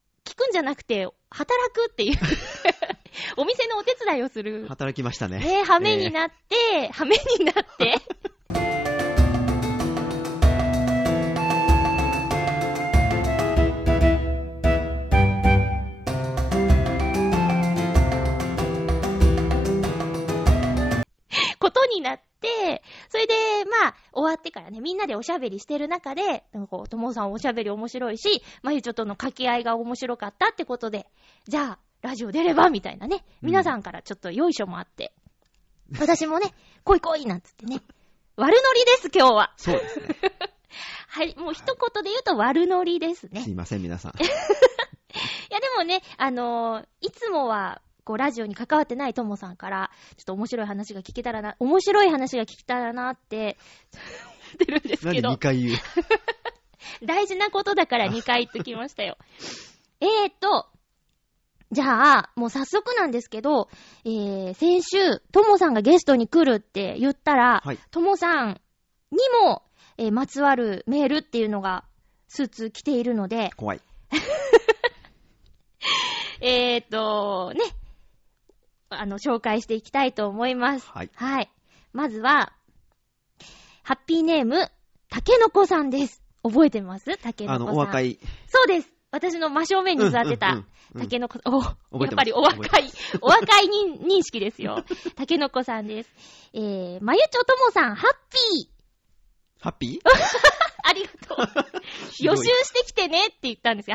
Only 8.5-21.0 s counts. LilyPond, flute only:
\new Staff \with { instrumentName = "Flute" } { \time 4/4 \key e \phrygian \tempo 4 = 96 f''8 d''4 r4. e''8. e''16~ | e''8 a''4. f''8. f''8. e''8 | e''16 r16 e''16 e''16 r8. e''16 r8 g''16 r16 g''16 r8. | \key c \major r8. f''16 e''16 f''16 g''16 aes''16 a''16 g''16 f''16 f''4~ f''16~ |
f''16 r2 r8. e''8 d''8 | }